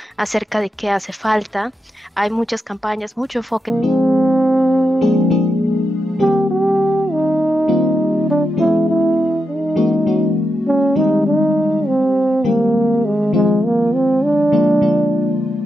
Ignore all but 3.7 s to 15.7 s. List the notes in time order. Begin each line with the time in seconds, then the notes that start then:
Already playing: C#3 F3 A#3 C4 D#4 G#4
3.82 F3 G#3 C4 D#4 G#4
5.01 F3 G#3 A#3 D4 G#4
5.30 F3 G#3 A#3 D4 G#4
6.19 D#3 G3 A#3 C4 G4
6.51 G4
7.11 D#4
7.68 D#3 G3 A#3 C4 F4
8.30 D4
8.57 E3 G#3 B3 C#4 E4 G#4
8.89 E4
9.49 D#4
9.76 E3 G#3 A#3 C#4 F#4
10.06 E3 G#3 A#3 C#4 F#4
10.68 C#4
10.95 D#3 G3 G#3 C4 D#4 G4
11.27 D#4
11.87 C4
12.44 D#3 G3 G#3 A#3 C4 G4
13.05 G#3
13.33 D#3 F3 G#3 C4 F4
13.65 A#3
13.94 C4
14.24 D4
14.52 D3 F3 G#3 A#3 F4
14.81 D3 F3 G#3 A#3 F4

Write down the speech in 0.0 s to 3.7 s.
acerca de qué hace falta, hay muchas campañas, mucho enfoque